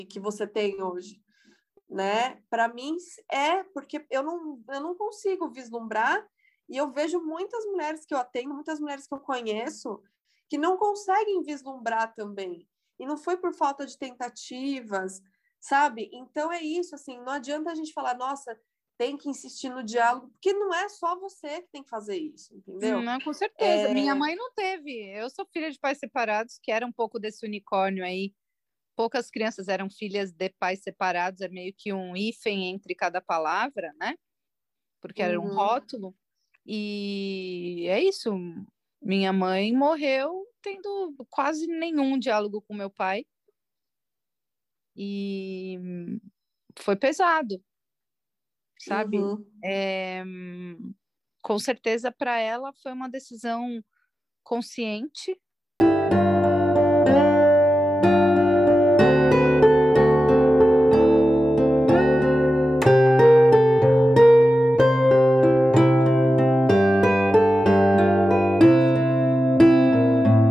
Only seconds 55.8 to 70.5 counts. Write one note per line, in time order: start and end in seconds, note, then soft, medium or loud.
55.80 56.10 G2 medium
55.80 58.98 D3 medium
55.80 59.00 G3 medium
55.80 56.11 E4 medium
55.80 56.12 G4 loud
56.11 57.06 G2 medium
56.11 57.39 F4 medium
56.43 56.75 D4 soft
56.75 57.06 D4 soft
57.06 58.02 G2 medium
57.06 58.35 D4 medium
58.03 58.99 G2 medium
58.03 58.98 F4 medium
58.36 58.66 D4 soft
58.67 59.31 D4 soft
58.99 59.95 D2 medium
58.99 62.84 D3 soft
58.99 60.28 C4 soft
58.99 59.94 F#4 loud
59.31 59.62 B4 loud
59.62 60.59 A4 medium
59.95 60.90 D2 medium
59.95 60.92 F#4 medium
60.28 61.56 C4 soft
60.60 62.81 A4 soft
60.91 61.87 D2 medium
60.91 61.88 E4 medium
61.57 62.20 C4 soft
61.88 62.84 D2 medium
61.88 62.85 F#4 medium
62.22 62.81 C4 soft
62.85 63.80 C3 medium
62.85 63.82 G4 medium
63.19 63.50 A#4 medium
63.52 64.15 A4 medium
63.82 64.77 C3 medium
64.16 64.79 A#4 loud
64.78 65.72 C3 medium
64.78 66.39 C5 medium
65.11 66.69 G4 soft
65.43 65.74 E4 soft
65.73 66.66 C3 medium
65.73 66.71 E4 medium
66.06 66.37 C4 soft
66.38 66.66 C4 soft
66.69 67.65 G2 medium
66.69 67.65 G4 medium
67.03 67.33 B4 medium
67.34 68.30 A4 medium
67.66 68.62 G2 medium
67.66 68.60 G4 medium
67.98 68.59 F4 soft
68.31 68.59 B4 soft
68.61 69.59 C3 medium
68.61 69.58 E4 loud
68.95 70.50 C4 soft
69.60 69.92 C3 medium
69.60 70.50 E4 loud
69.93 70.24 A#2 medium
70.25 70.50 A2 medium